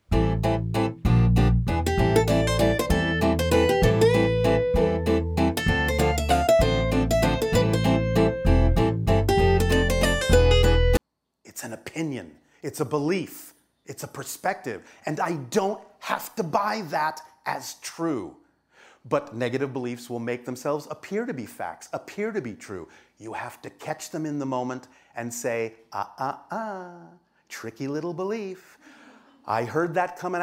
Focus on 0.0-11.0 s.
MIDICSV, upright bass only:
0, 0, Header, 1, 2, 480
1, 0, Start_track
1, 0, Key_signature, 0, "minor"
1, 0, Tempo, 308801
1, 185, Time_signature, 3, 2, 24, 8
1, 17053, End_track
2, 0, Start_track
2, 0, Title_t, "Upright bass"
2, 0, Program_c, 0, 32
2, 177, Note_on_c, 0, 33, 74
2, 1333, Note_off_c, 0, 33, 0
2, 1629, Note_on_c, 0, 34, 82
2, 2395, Note_off_c, 0, 34, 0
2, 2590, Note_on_c, 0, 40, 67
2, 2972, Note_off_c, 0, 40, 0
2, 3070, Note_on_c, 0, 33, 76
2, 4218, Note_off_c, 0, 33, 0
2, 4502, Note_on_c, 0, 40, 74
2, 5651, Note_off_c, 0, 40, 0
2, 5937, Note_on_c, 0, 33, 82
2, 7088, Note_off_c, 0, 33, 0
2, 7366, Note_on_c, 0, 40, 68
2, 8521, Note_off_c, 0, 40, 0
2, 8803, Note_on_c, 0, 38, 82
2, 9960, Note_off_c, 0, 38, 0
2, 10244, Note_on_c, 0, 33, 73
2, 11403, Note_off_c, 0, 33, 0
2, 11694, Note_on_c, 0, 33, 78
2, 12850, Note_off_c, 0, 33, 0
2, 13131, Note_on_c, 0, 28, 73
2, 13520, Note_off_c, 0, 28, 0
2, 13615, Note_on_c, 0, 33, 69
2, 14026, Note_off_c, 0, 33, 0
2, 14093, Note_on_c, 0, 31, 68
2, 14506, Note_off_c, 0, 31, 0
2, 14570, Note_on_c, 0, 29, 78
2, 15730, Note_off_c, 0, 29, 0
2, 16001, Note_on_c, 0, 28, 80
2, 17053, Note_off_c, 0, 28, 0
2, 17053, End_track
0, 0, End_of_file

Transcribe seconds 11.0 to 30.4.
It's an opinion, it's a belief, it's a perspective, and I don't have to buy that as true. But negative beliefs will make themselves appear to be facts, appear to be true. You have to catch them in the moment and say, ah, ah, ah, tricky little belief. I heard that coming